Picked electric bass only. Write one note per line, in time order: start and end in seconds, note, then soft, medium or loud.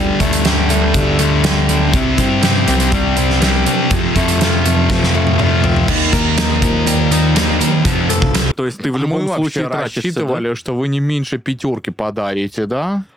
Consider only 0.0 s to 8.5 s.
0.20 0.91 D2 medium
0.94 1.89 D2 medium
1.94 2.17 C2 medium
2.18 2.64 G2 medium
2.68 3.62 C2 medium
3.91 4.02 F2 medium
4.16 4.86 F2 medium
4.89 5.84 F2 medium
5.88 6.11 D#2 medium
6.13 6.59 D#2 medium
6.62 7.57 D#2 medium
7.85 8.20 F2 medium
8.22 8.52 C2 medium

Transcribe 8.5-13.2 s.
То есть ты в Мы любом вообще случае тратишься, да? рассчитывали, что вы не меньше пятерки подарите, да?